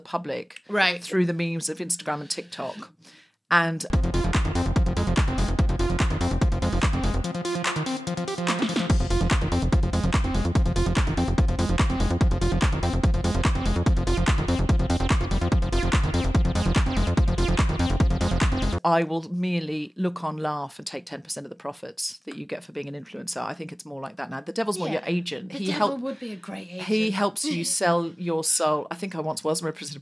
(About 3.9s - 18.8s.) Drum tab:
CC |------------------------------------------------|------------------------------------------------|------------------------------------------------|x-----------------------------------------------|
HH |x--x--o--x--x--x--o--x--x--x--o--x--x--x--o--x--|x--x--o--x--x--x--o--x--x--x--o--o--x--x--o--x--|x--x--o--x--x--x--o--x--x--x--o--x--x--x--o--x--|x--x--o--x--x--x--o--x--x--x--o--x--x--x--o--x--|
CP |------------x-----------------------x-----------|------------x-----------------------x-----------|------------x-----------------------x-----------|------------x-----------------------x-----------|
SD |------------------------------------------------|------------------------------------------------|------------------------------------o---o---o---|------------------------------------------------|
BD |o-----------o-----------o-----------o-----------|o-----------o-----------o-----------o-----------|------------------------------------------------|o-----------o-----------o-----------o-----------|

CC |------------------------------------------------|------------------------------------------------|------------------------------------------------|------------------------------------------------|
HH |x--x--o--x--x--x--o--x--x--x--o--x--x--x--o--x--|x--x--o--x--x--x--o--x--x--x--o--x--x--x--o--x--|x--x--o--x--x--x--o--x--x--x--o--x--x--x--o--x--|x--x--o--x--x--x--o--x--x--x--o--x--x--x--o--x--|
CP |------------x-----------------------x-----------|------------x-----------------------x-----------|------------x-----------------------x-----------|------------x-----------------------x-----------|
SD |------------------------------------------------|------------------------------------------------|------------------------------------------------|------------------------------------------------|
BD |o-----------o-----------o-----------o-----------|o-----------o-----------o-----------o-----------|o-----------o-----------o-----------o-----------|o-----------o-----------o-----------o-----------|

CC |------------------------------------------------|
HH |x--x--o--x--x--x--o--x--x--x--o--x--x--x--o--x--|
CP |------------x-----------------------x-----------|
SD |------------------------------------------------|
BD |o-----------o-----------o-----------o-----------|